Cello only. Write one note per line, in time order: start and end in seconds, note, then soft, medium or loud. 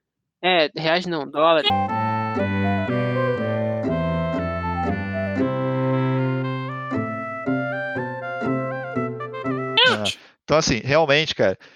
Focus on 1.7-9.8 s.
1.70 1.89 G2 medium
1.91 2.39 A2 medium
2.40 2.88 G2 medium
2.89 3.37 B2 medium
3.39 3.87 A2 medium
3.89 4.35 E2 medium
4.38 4.91 F2 medium
4.89 5.43 G2 medium
5.42 6.75 C3 medium
6.96 7.43 A2 medium
7.47 7.93 C3 medium
7.95 8.42 B2 medium
8.45 8.91 C3 medium
8.96 9.42 B2 medium
9.45 9.77 C3 medium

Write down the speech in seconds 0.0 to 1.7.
É, reais não, dólares.